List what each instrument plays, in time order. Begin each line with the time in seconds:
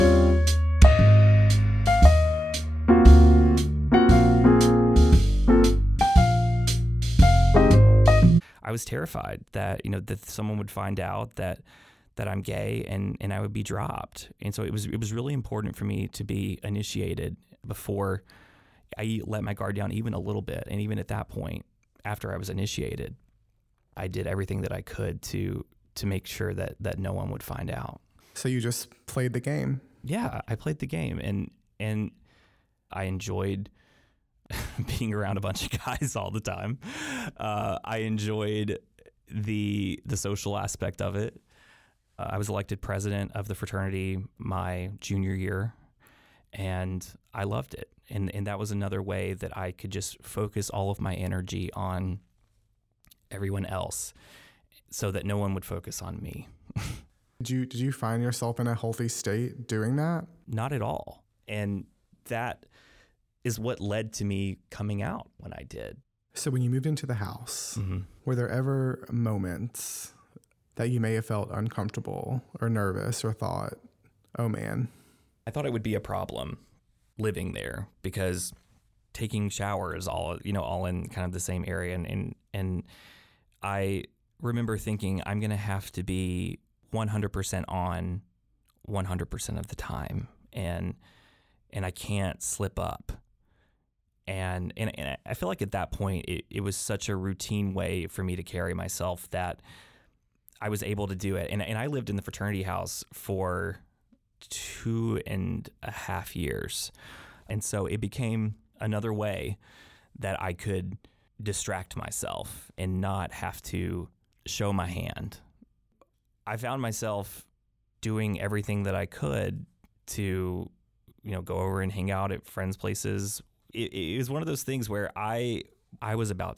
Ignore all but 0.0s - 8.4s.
Already playing: upright bass D#2, grand piano G3 C4 C#4 F4 C#5
0.47 closed hi-hat
0.82 grand piano D#5, kick, ride
0.99 upright bass G#1
1.50 closed hi-hat
1.86 grand piano F5, open hi-hat
2.02 upright bass D#2, grand piano D#5, kick, open hi-hat
2.54 closed hi-hat
2.88 grand piano A#3 C4 F4 F#4
3.05 upright bass D2, kick, open hi-hat
3.57 closed hi-hat
3.92 grand piano A#3 C4 F4 F#4 F#5, muted upright bass stroke
4.09 upright bass A#1, grand piano F5, kick, open hi-hat
4.44 grand piano A#3 C4 F4 G#4
4.61 closed hi-hat
4.96 upright bass D2, open hi-hat
5.12 upright bass G1, kick, open hi-hat
5.48 grand piano A#3 C4 F4 A4
5.64 closed hi-hat
5.99 grand piano G5, muted upright bass stroke, open hi-hat
6.16 upright bass A#1, grand piano F5, kick, open hi-hat
6.67 closed hi-hat
7.02 open hi-hat
7.19 upright bass F1, grand piano F5, kick, open hi-hat
7.54 grand piano G#3 C4 D#4 G4 D#5
7.70 upright bass G#1, grand piano C5, closed hi-hat
8.06 grand piano D#5, open hi-hat
8.22 upright bass A#1, mid tom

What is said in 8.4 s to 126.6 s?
I was terrified that, you know, that someone would find out that that I'm gay and, and I would be dropped. And so it was it was really important for me to be initiated before I let my guard down even a little bit. And even at that point, after I was initiated, I did everything that I could to to make sure that that no one would find out. So you just played the game. Yeah, I played the game and and I enjoyed being around a bunch of guys all the time. Uh, I enjoyed the the social aspect of it. Uh, I was elected president of the fraternity my junior year, and I loved it. And and that was another way that I could just focus all of my energy on everyone else so that no one would focus on me. did you did you find yourself in a healthy state doing that? Not at all. And that is what led to me coming out when I did. So when you moved into the house, mm-hmm. were there ever moments that you may have felt uncomfortable or nervous or thought, "Oh man, I thought it would be a problem living there because taking showers all you know all in kind of the same area and and, and I remember thinking I'm going to have to be 100% on 100% of the time and and I can't slip up. And, and, and I feel like at that point, it, it was such a routine way for me to carry myself that I was able to do it. And, and I lived in the fraternity house for two and a half years. And so it became another way that I could distract myself and not have to show my hand. I found myself doing everything that I could to, you know, go over and hang out at friends' places. It, it was one of those things where I I was about